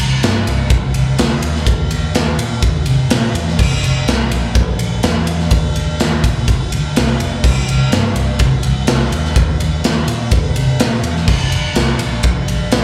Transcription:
0.00 C2
0.23 G2, snare, ride
0.47 C2, ride
0.70 C2, kick, ride
0.94 C2, ride
1.19 D2, snare, ride
1.42 D#2, ride
1.56 snare
1.66 D#2, kick, ride
1.91 D#2, ride
2.14 D#2, snare, ride
2.38 A#2, ride
2.62 D#2, kick, ride
2.86 C3, ride
3.09 A#2, snare, ride
3.34 E2, ride
3.48 snare
3.59 F1, kick, crash
3.82 F1, ride
4.06 C2, snare, ride
4.30 A#1, ride
4.55 A#1, kick, ride
4.79 A#1, ride
5.03 E2, snare, ride
5.27 ride
5.40 snare
5.51 D#2, kick, ride
5.76 D#2, ride
6.00 D#2, snare, ride
6.24 A#2, kick, ride
6.48 F1, kick, ride
6.71 D2, ride
6.95 C2, snare, ride
7.20 F1, ride
7.44 C2, kick, crash
7.68 C2, ride
7.91 G2, snare, ride
8.15 C2, ride
8.39 C2, kick, ride
8.63 C2, ride
8.87 C2, snare, ride
9.11 D#2, ride
9.25 snare
9.36 D#2, kick, ride
9.60 D#2, ride
9.84 D#2, snare, ride
10.08 A#2, ride
10.31 D#2, kick, ride
10.53 C3, ride
10.79 A#2, snare, ride
11.03 E2, ride
11.17 snare
11.28 F1, kick, crash
11.51 F1, ride
11.75 C2, snare, ride
11.98 A#1, ride
12.23 A#1, kick, ride
12.47 A#1, ride
12.72 A#1, snare, ride

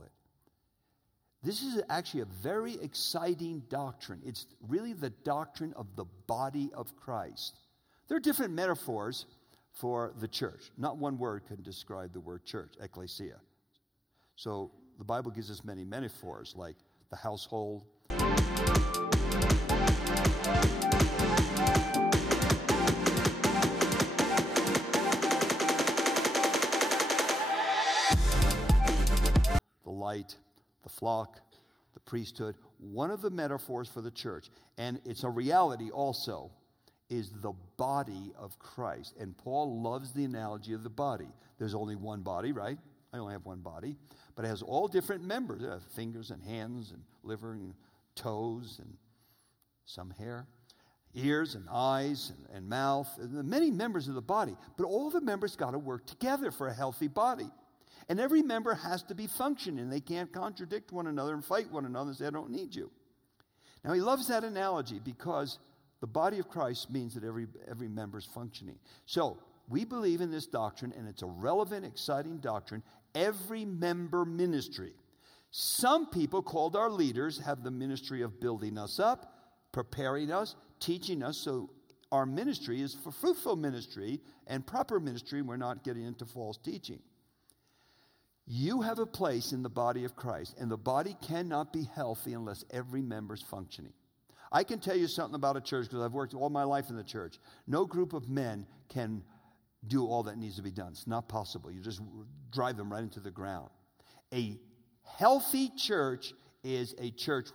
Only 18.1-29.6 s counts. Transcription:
Already playing: F3 A3 C4 D4 F4 G4 A4 D5 G5
18.17 F1 F3 G3 A3 C4 D4 F4 G4 A4 C5 C6, closed hi-hat
18.30 A5
18.38 A5, kick, snare, closed hi-hat
18.57 closed hi-hat
18.67 F1 G3 D4 F4 A4 C5 D6, closed hi-hat
18.75 kick, snare, closed hi-hat
18.94 closed hi-hat
19.11 F1 F3 G3 A3 C4 D4 F4 G4 A4 C5, kick, snare, closed hi-hat
19.32 closed hi-hat
19.42 F1 G3 D4 F4 A4 C5, closed hi-hat
19.50 kick, snare, closed hi-hat
19.67 F1 F3 G3 A3 C4 D4 F4 G4 A4 C5 A5, closed hi-hat
19.79 G5
19.88 kick, snare, closed hi-hat
20.07 closed hi-hat
20.17 closed hi-hat
20.25 kick, snare, closed hi-hat
20.44 F5, closed hi-hat
20.54 F1 G3 D4 F4 A4 F5
20.61 F1 F3 G3 A3 C4 D4 F4 G4 A4 F5, kick, snare, closed hi-hat
20.82 G5, closed hi-hat
20.92 F1 G3 D4 F4 A4 C5, closed hi-hat
21.00 kick, snare, closed hi-hat
21.17 F1 F3 G3 A3 C4 D4 F4 G4 A4 C5, closed hi-hat
21.29 A5
21.38 kick, snare, closed hi-hat
21.57 G5, closed hi-hat
21.67 F1 G3 D4 F4 A4 C5, closed hi-hat
21.75 kick, snare, closed hi-hat
21.93 F3 A3 C4 D4 G4, closed hi-hat
22.11 A#1 F3 G3 C4 D4 F4 G4 A#4 C5, kick, snare, closed hi-hat, riser
22.32 snare, closed hi-hat
22.42 A#1 G3 D4 F4 A#4 C5, closed hi-hat
22.50 kick, snare, closed hi-hat
22.67 A#1 F3 G3 A#3 C4 D4 F4 A#4 C5 A5, snare, closed hi-hat
22.71 G4
22.79 G5
22.86 A#1 F3 G3 A#3 C4 D4 F4 G4 A#4 C5, kick, snare, closed hi-hat
23.07 snare, closed hi-hat
23.17 A#1 G3 D4 F4 A#4 C5, closed hi-hat
23.26 kick, snare, closed hi-hat
23.43 A#1 F3 G3 A#3 C4 D4 F4 G4 A#4 C5 A5, snare, closed hi-hat
23.54 G5
23.61 A#1 F3 G3 A#3 C4 D4 F4 A#4 C5, kick, snare, closed hi-hat
23.65 G4
23.82 snare, closed hi-hat
23.92 A#1 G3 D4 F4 A#4 C5, closed hi-hat
24.00 kick, snare, closed hi-hat
24.18 A#1 F3 G3 A#3 C4 D4 F4 G4 A#4 C5 A5, snare, closed hi-hat
24.30 G5
24.36 A#1 F3 G3 A#3 C4 D4 F4 G4 A#4 C5, kick, snare, closed hi-hat
24.57 snare, closed hi-hat
24.67 A#1 G3 D4 F4 A#4 C5, closed hi-hat
24.75 kick, snare, closed hi-hat
24.92 A#1 F3 G3 A#3 C4 D4 F4 G4 A#4 C5 A5, snare, closed hi-hat
25.04 G5
25.11 C2 E3 G3 A#3 C4 D4 E4 A4 A#4 C5 D5 E5 A5, kick, snare, closed hi-hat
25.15 G4
25.23 G5, snare
25.32 snare, closed hi-hat
25.42 C2 G3 D4 E4 A#4 C5, snare, closed hi-hat
25.49 C2 E3 G3 A#3 C4 D4 E4 G4 A#4 C5 A5, kick, snare, closed hi-hat
25.61 G5, snare
25.69 snare, closed hi-hat
25.79 C2 G3 D4 E4 A#4 C5, snare
25.86 C2 E3 G3 A#3 C4 D4 E4 G4 A#4 C5 A5, kick, snare, closed hi-hat
25.98 G5, snare
26.07 snare, closed hi-hat
26.17 C2 G3 D4 E4 A#4 C5, snare, closed hi-hat
26.24 C2 E3 G3 A#3 C4 D4 E4 G4 A#4 C5 A5, kick, snare, closed hi-hat
26.35 G5, snare
26.44 snare, closed hi-hat
26.54 C2 G3 D4 E4 A#4 C5, snare
26.61 C2 E3 G3 A#3 C4 D4 E4 G4 A#4 C5 A5, kick, snare, closed hi-hat
26.73 G5, snare
26.80 C2 E3 G3 A#3 C4 D4 E4 A#4 C5 A5, snare, closed hi-hat
26.84 G4
26.92 G5, snare, closed hi-hat
26.99 C2 E3 G3 A#3 C4 D4 E4 A#4 C5 A5, kick, snare, closed hi-hat
27.03 G4
27.10 G5, snare
27.17 C2 E3 G3 A#3 C4 D4 E4 A#4 C5 A5, snare, closed hi-hat
27.21 G4
27.29 G5, snare
27.38 A5, reverse cymbal
27.48 G5
27.57 A5
27.67 G5
27.75 A5
27.86 G5
27.94 A5
28.04 G5
28.13 F1 G3 D4 F4 A4 C5, kick, closed hi-hat, crash, impact
28.32 closed hi-hat
28.42 F1 G3 D4 F4 A4 C5, closed hi-hat
28.51 closed hi-hat
28.69 F1 G3 D4 F4 A4 C5 A5, kick, closed hi-hat
28.79 G5
28.88 snare, closed hi-hat
29.07 closed hi-hat
29.17 closed hi-hat
29.26 closed hi-hat
29.36 kick
29.44 F5, closed hi-hat
29.54 F1 G3 D4 F4 A4 F5

